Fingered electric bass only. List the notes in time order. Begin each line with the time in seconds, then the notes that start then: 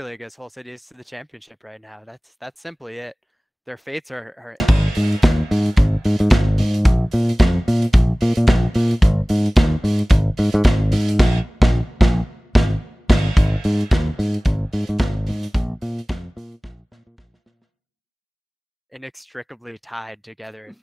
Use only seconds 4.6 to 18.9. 4.69 G#1
4.97 G#2
5.24 D#2
5.51 G#2
5.78 G#1
6.05 G#2
6.20 G#2
6.32 G#1
6.59 G#2
6.86 A#1
7.13 A#2
7.40 F2
7.68 A#2
7.94 A#1
8.22 A#2
8.37 A#2
8.48 A#1
8.75 A#2
9.02 G#1
9.30 G#2
9.57 D#2
9.84 G#2
10.11 G#1
10.39 G#2
10.54 G#2
10.65 G#1
10.93 G#2
11.20 A#1
11.62 A#1
12.01 A#1
12.55 G#1
13.10 G#1
13.37 G#1
13.65 G#2
13.92 D#2
14.19 G#2
14.46 G#1
14.73 G#2
14.89 G#2
15.00 G#1
15.29 G#2
15.55 A#1
15.82 A#2
16.10 F2
16.37 A#2
16.64 A#1
16.92 A#2
17.07 A#2
17.18 A#1
17.46 A#2